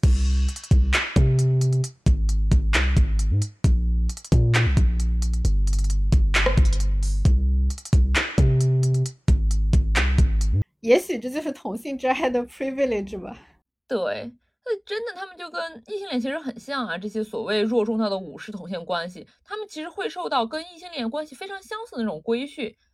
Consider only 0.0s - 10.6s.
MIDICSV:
0, 0, Header, 1, 3, 480
1, 0, Start_track
1, 0, Tempo, 451128
1, 37, Time_signature, 4, 2, 24, 8
1, 11300, End_track
2, 0, Start_track
2, 0, Title_t, "808-style bass"
2, 0, Program_c, 0, 38
2, 37, Note_on_c, 0, 36, 114
2, 498, Note_off_c, 0, 36, 0
2, 757, Note_on_c, 0, 36, 105
2, 987, Note_off_c, 0, 36, 0
2, 1236, Note_on_c, 0, 48, 101
2, 1928, Note_off_c, 0, 48, 0
2, 2197, Note_on_c, 0, 32, 107
2, 2658, Note_off_c, 0, 32, 0
2, 2677, Note_on_c, 0, 32, 109
2, 2917, Note_on_c, 0, 36, 102
2, 2933, Note_off_c, 0, 32, 0
2, 3145, Note_off_c, 0, 36, 0
2, 3156, Note_on_c, 0, 32, 106
2, 3517, Note_on_c, 0, 44, 101
2, 3532, Note_off_c, 0, 32, 0
2, 3631, Note_off_c, 0, 44, 0
2, 3877, Note_on_c, 0, 34, 111
2, 4337, Note_off_c, 0, 34, 0
2, 4597, Note_on_c, 0, 46, 109
2, 4957, Note_on_c, 0, 36, 104
2, 4973, Note_off_c, 0, 46, 0
2, 5071, Note_off_c, 0, 36, 0
2, 5076, Note_on_c, 0, 34, 100
2, 5768, Note_off_c, 0, 34, 0
2, 5797, Note_on_c, 0, 31, 114
2, 6488, Note_off_c, 0, 31, 0
2, 6517, Note_on_c, 0, 31, 108
2, 6978, Note_off_c, 0, 31, 0
2, 6996, Note_on_c, 0, 31, 104
2, 7688, Note_off_c, 0, 31, 0
2, 7717, Note_on_c, 0, 36, 115
2, 8178, Note_off_c, 0, 36, 0
2, 8437, Note_on_c, 0, 36, 103
2, 8667, Note_off_c, 0, 36, 0
2, 8916, Note_on_c, 0, 48, 100
2, 9608, Note_off_c, 0, 48, 0
2, 9877, Note_on_c, 0, 32, 104
2, 10338, Note_off_c, 0, 32, 0
2, 10357, Note_on_c, 0, 32, 109
2, 10597, Note_on_c, 0, 36, 103
2, 10613, Note_off_c, 0, 32, 0
2, 10825, Note_off_c, 0, 36, 0
2, 10836, Note_on_c, 0, 32, 107
2, 11197, Note_on_c, 0, 44, 100
2, 11213, Note_off_c, 0, 32, 0
2, 11300, Note_off_c, 0, 44, 0
2, 11300, End_track
3, 0, Start_track
3, 0, Title_t, "Drums"
3, 37, Note_on_c, 9, 36, 115
3, 37, Note_on_c, 9, 42, 83
3, 37, Note_on_c, 9, 49, 107
3, 143, Note_off_c, 9, 36, 0
3, 143, Note_off_c, 9, 42, 0
3, 143, Note_off_c, 9, 49, 0
3, 517, Note_on_c, 9, 42, 70
3, 597, Note_off_c, 9, 42, 0
3, 597, Note_on_c, 9, 42, 68
3, 677, Note_off_c, 9, 42, 0
3, 677, Note_on_c, 9, 42, 67
3, 757, Note_off_c, 9, 42, 0
3, 757, Note_on_c, 9, 36, 99
3, 757, Note_on_c, 9, 42, 80
3, 863, Note_off_c, 9, 36, 0
3, 863, Note_off_c, 9, 42, 0
3, 996, Note_on_c, 9, 42, 89
3, 997, Note_on_c, 9, 39, 124
3, 1103, Note_off_c, 9, 42, 0
3, 1104, Note_off_c, 9, 39, 0
3, 1236, Note_on_c, 9, 36, 103
3, 1237, Note_on_c, 9, 42, 80
3, 1342, Note_off_c, 9, 36, 0
3, 1343, Note_off_c, 9, 42, 0
3, 1477, Note_on_c, 9, 42, 81
3, 1583, Note_off_c, 9, 42, 0
3, 1717, Note_on_c, 9, 42, 79
3, 1823, Note_off_c, 9, 42, 0
3, 1837, Note_on_c, 9, 42, 45
3, 1943, Note_off_c, 9, 42, 0
3, 1957, Note_on_c, 9, 42, 82
3, 2063, Note_off_c, 9, 42, 0
3, 2197, Note_on_c, 9, 36, 93
3, 2197, Note_on_c, 9, 42, 68
3, 2303, Note_off_c, 9, 36, 0
3, 2303, Note_off_c, 9, 42, 0
3, 2437, Note_on_c, 9, 42, 81
3, 2543, Note_off_c, 9, 42, 0
3, 2676, Note_on_c, 9, 42, 84
3, 2677, Note_on_c, 9, 36, 96
3, 2783, Note_off_c, 9, 36, 0
3, 2783, Note_off_c, 9, 42, 0
3, 2916, Note_on_c, 9, 42, 95
3, 2917, Note_on_c, 9, 39, 127
3, 3023, Note_off_c, 9, 39, 0
3, 3023, Note_off_c, 9, 42, 0
3, 3156, Note_on_c, 9, 36, 103
3, 3156, Note_on_c, 9, 42, 78
3, 3262, Note_off_c, 9, 36, 0
3, 3263, Note_off_c, 9, 42, 0
3, 3396, Note_on_c, 9, 42, 83
3, 3503, Note_off_c, 9, 42, 0
3, 3636, Note_on_c, 9, 42, 86
3, 3743, Note_off_c, 9, 42, 0
3, 3876, Note_on_c, 9, 42, 84
3, 3877, Note_on_c, 9, 36, 115
3, 3983, Note_off_c, 9, 36, 0
3, 3983, Note_off_c, 9, 42, 0
3, 4357, Note_on_c, 9, 42, 67
3, 4437, Note_off_c, 9, 42, 0
3, 4437, Note_on_c, 9, 42, 68
3, 4517, Note_off_c, 9, 42, 0
3, 4517, Note_on_c, 9, 42, 65
3, 4597, Note_off_c, 9, 42, 0
3, 4597, Note_on_c, 9, 36, 97
3, 4597, Note_on_c, 9, 42, 81
3, 4703, Note_off_c, 9, 36, 0
3, 4703, Note_off_c, 9, 42, 0
3, 4837, Note_on_c, 9, 39, 123
3, 4837, Note_on_c, 9, 42, 92
3, 4943, Note_off_c, 9, 42, 0
3, 4944, Note_off_c, 9, 39, 0
3, 5076, Note_on_c, 9, 36, 102
3, 5076, Note_on_c, 9, 42, 78
3, 5182, Note_off_c, 9, 36, 0
3, 5183, Note_off_c, 9, 42, 0
3, 5317, Note_on_c, 9, 42, 82
3, 5423, Note_off_c, 9, 42, 0
3, 5557, Note_on_c, 9, 42, 80
3, 5663, Note_off_c, 9, 42, 0
3, 5677, Note_on_c, 9, 42, 47
3, 5783, Note_off_c, 9, 42, 0
3, 5797, Note_on_c, 9, 42, 83
3, 5903, Note_off_c, 9, 42, 0
3, 6037, Note_on_c, 9, 42, 68
3, 6097, Note_off_c, 9, 42, 0
3, 6097, Note_on_c, 9, 42, 58
3, 6157, Note_off_c, 9, 42, 0
3, 6157, Note_on_c, 9, 42, 52
3, 6217, Note_off_c, 9, 42, 0
3, 6217, Note_on_c, 9, 42, 40
3, 6277, Note_off_c, 9, 42, 0
3, 6277, Note_on_c, 9, 42, 79
3, 6383, Note_off_c, 9, 42, 0
3, 6517, Note_on_c, 9, 36, 98
3, 6517, Note_on_c, 9, 42, 80
3, 6623, Note_off_c, 9, 36, 0
3, 6623, Note_off_c, 9, 42, 0
3, 6756, Note_on_c, 9, 42, 92
3, 6757, Note_on_c, 9, 39, 119
3, 6863, Note_off_c, 9, 42, 0
3, 6864, Note_off_c, 9, 39, 0
3, 6875, Note_on_c, 9, 37, 96
3, 6982, Note_off_c, 9, 37, 0
3, 6996, Note_on_c, 9, 36, 101
3, 6997, Note_on_c, 9, 42, 49
3, 7077, Note_off_c, 9, 42, 0
3, 7077, Note_on_c, 9, 42, 67
3, 7103, Note_off_c, 9, 36, 0
3, 7157, Note_off_c, 9, 42, 0
3, 7157, Note_on_c, 9, 42, 82
3, 7236, Note_off_c, 9, 42, 0
3, 7236, Note_on_c, 9, 42, 80
3, 7343, Note_off_c, 9, 42, 0
3, 7477, Note_on_c, 9, 46, 89
3, 7583, Note_off_c, 9, 46, 0
3, 7717, Note_on_c, 9, 36, 114
3, 7717, Note_on_c, 9, 42, 84
3, 7823, Note_off_c, 9, 36, 0
3, 7823, Note_off_c, 9, 42, 0
3, 8197, Note_on_c, 9, 42, 65
3, 8277, Note_off_c, 9, 42, 0
3, 8277, Note_on_c, 9, 42, 65
3, 8357, Note_off_c, 9, 42, 0
3, 8357, Note_on_c, 9, 42, 67
3, 8436, Note_off_c, 9, 42, 0
3, 8436, Note_on_c, 9, 42, 86
3, 8437, Note_on_c, 9, 36, 96
3, 8543, Note_off_c, 9, 36, 0
3, 8543, Note_off_c, 9, 42, 0
3, 8677, Note_on_c, 9, 42, 91
3, 8678, Note_on_c, 9, 39, 124
3, 8783, Note_off_c, 9, 42, 0
3, 8784, Note_off_c, 9, 39, 0
3, 8916, Note_on_c, 9, 36, 102
3, 8917, Note_on_c, 9, 42, 82
3, 9022, Note_off_c, 9, 36, 0
3, 9023, Note_off_c, 9, 42, 0
3, 9157, Note_on_c, 9, 42, 84
3, 9263, Note_off_c, 9, 42, 0
3, 9397, Note_on_c, 9, 42, 81
3, 9503, Note_off_c, 9, 42, 0
3, 9517, Note_on_c, 9, 42, 45
3, 9623, Note_off_c, 9, 42, 0
3, 9637, Note_on_c, 9, 42, 86
3, 9743, Note_off_c, 9, 42, 0
3, 9877, Note_on_c, 9, 36, 92
3, 9877, Note_on_c, 9, 42, 68
3, 9983, Note_off_c, 9, 36, 0
3, 9983, Note_off_c, 9, 42, 0
3, 10117, Note_on_c, 9, 42, 81
3, 10223, Note_off_c, 9, 42, 0
3, 10357, Note_on_c, 9, 36, 96
3, 10357, Note_on_c, 9, 42, 84
3, 10463, Note_off_c, 9, 36, 0
3, 10463, Note_off_c, 9, 42, 0
3, 10597, Note_on_c, 9, 39, 123
3, 10597, Note_on_c, 9, 42, 93
3, 10703, Note_off_c, 9, 42, 0
3, 10704, Note_off_c, 9, 39, 0
3, 10836, Note_on_c, 9, 36, 105
3, 10837, Note_on_c, 9, 42, 80
3, 10942, Note_off_c, 9, 36, 0
3, 10943, Note_off_c, 9, 42, 0
3, 11077, Note_on_c, 9, 42, 81
3, 11183, Note_off_c, 9, 42, 0
3, 11300, End_track
0, 0, End_of_file